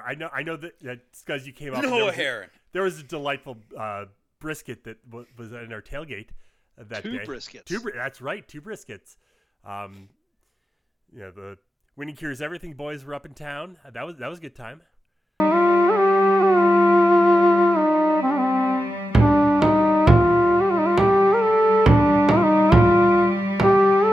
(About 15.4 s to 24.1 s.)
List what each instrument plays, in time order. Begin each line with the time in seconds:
Already playing: cello section G3, duduk D#4
15.53 duduk F4
15.90 duduk A4
15.97 duduk G4
16.43 duduk F4
17.77 duduk D#4
18.22 duduk C4
18.30 duduk D4
18.38 duduk C4
19.15 cello section G3, duduk D4, frame drum
19.61 duduk D#4, frame drum
20.07 duduk F4, frame drum
20.61 duduk G4
20.70 duduk F4
20.78 duduk D#4
20.86 duduk F4
20.98 duduk G4, frame drum
21.34 duduk A#4
21.42 duduk A4
21.86 duduk D4, frame drum
22.29 duduk D#4, frame drum
22.37 duduk F4
22.43 duduk D#4
22.72 duduk F4, frame drum
23.60 duduk G4, frame drum
24.04 duduk A4